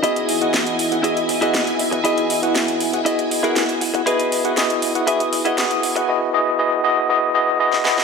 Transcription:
<<
  \new Staff \with { instrumentName = "String machine" } { \time 4/4 \key fes \lydian \tempo 4 = 119 <e' ees'' gis''>1~ | <e' ees'' gis''>1~ | <e' ees'' gis''>1 | r1 | }
  \new Staff \with { instrumentName = "Clean electric guitar" } { \time 4/4 \key fes \lydian <e' gis' dis''>4 r4 <e' gis' dis''>16 r8 <e' gis' dis''>16 r4 | <e' gis' dis''>4 r4 <e' gis' dis''>16 r8 <e' gis' bes'>16 r4 | <e' gis' b'>4 r4 <e' gis' e''>16 r8 <e' gis' dis''>16 r4 | r1 | }
  \new Staff \with { instrumentName = "Tine electric piano" } { \time 4/4 \key fes \lydian <b e' ges' gis' dis''>8. <b e' ges' gis' ges''>4 <b e' ges' gis' ges''>16 <b e' ges' gis' dis''>8. <b e' ges' gis' ges''>4 <b e' ges' gis' ges''>16 | <b e' ges' gis' dis''>8. <b e' ges' gis' ges''>4 <b e' ges' gis' ges''>16 <b e' ges' gis' dis''>8. <b e' ges' gis' ges''>4 <b e' ges' gis' ges''>16 | <b e' ges' gis' dis''>8. <b e' ges' gis' ges''>16 <b e' ges' gis' dis''>8. <b e' ges' gis' ges''>16 <b e' ges' gis' dis'''>8. <b e' ges' gis' ges''>16 <b e' ges' gis' dis'''>8. <b e' ges' gis' ges''>16 | <b e' ges' gis' dis''>8 <b e' ges' gis' dis''>8 <b e' ges' gis' dis''>8 <b e' ges' gis' dis''>8 <b e' ges' gis' dis''>8 <b e' ges' gis' dis''>8 <b e' ges' gis' dis''>8 <b e' ges' gis' dis''>8 | }
  \new DrumStaff \with { instrumentName = "Drums" } \drummode { \time 4/4 hh16 hh16 hho16 hh16 <hh sn>16 hh16 hho16 hh16 hh16 hh16 hho16 hh16 <hh sn>16 hh16 hho16 hh16 | hh16 hh16 hho16 hh16 <hh sn>16 hh16 hho16 hh16 hh16 hh16 hho16 hh16 <hh sn>16 hh16 hho16 hh16 | hh16 hh16 hho16 hh16 <hh sn>16 hh16 hho16 hh16 hh16 hh16 hho16 hh16 <hh sn>16 hh16 hho16 hh16 | r4 r4 r4 r16 sn16 sn16 sn16 | }
>>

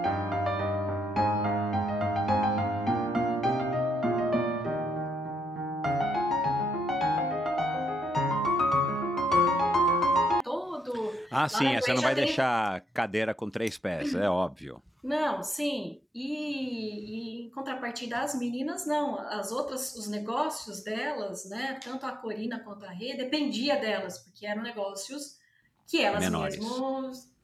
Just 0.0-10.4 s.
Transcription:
<<
  \new Staff \with { instrumentName = "Grand piano" } { \time 2/4 \key ees \major \tempo 4 = 104 << { g''8 f''16 d''16 ees''4 | aes''8 f''8 g''16 ees''16 f''16 g''16 | aes''16 g''16 f''8 g''8 f''8 | g''16 f''16 ees''8 f''16 ees''16 d''8 |
ees''4 r4 | \key des \major f''16 ges''16 aes''16 bes''16 aes''8. ges''16 | aes''16 f''16 ees''16 f''16 ges''4 | bes''16 c'''16 des'''16 ees'''16 des'''8. c'''16 |
des'''16 bes''16 aes''16 c'''16 des'''16 c'''16 bes''16 aes''16 | } \\ { <ees' g'>2 | <ees' c''>2 | <c' c''>4 <d' bes'>4 | <ees' g'>4 <f' aes'>4 |
<ees' g'>2 | r2 | r2 | r2 |
r2 | } >> }
  \new Staff \with { instrumentName = "Grand piano" } { \clef bass \time 2/4 \key ees \major g,8 g,8 g,8 g,8 | aes,8 aes,8 aes,8 aes,8 | aes,8 aes,8 bes,8 bes,8 | c8 c8 bes,8 bes,8 |
ees8 ees8 ees8 ees8 | \key des \major des16 aes16 f'16 des'16 des16 aes16 f'16 des'16 | ees16 c'16 aes'16 ees'16 ees16 c'16 aes'16 ees'16 | des16 aes16 f'16 des'16 des16 aes16 f'16 des'16 |
f16 des'16 aes'16 f'16 f16 des'16 aes'16 f'16 | }
>>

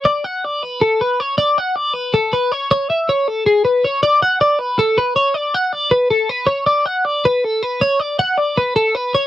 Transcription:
\new Staff \with { instrumentName = "Clean electric guitar" } { \time 7/8 \key b \dorian \tempo 4 = 158 d''8 fis''8 d''8 b'8 a'8 b'8 cis''8 | d''8 fis''8 d''8 b'8 a'8 b'8 cis''8 | cis''8 e''8 cis''8 a'8 gis'8 b'8 cis''8 | d''8 fis''8 d''8 b'8 a'8 b'8 cis''8 |
d''8 fis''8 d''8 b'8 a'8 b'8 cis''8 | d''8 fis''8 d''8 b'8 a'8 b'8 cis''8 | d''8 fis''8 d''8 b'8 a'8 b'8 cis''8 | }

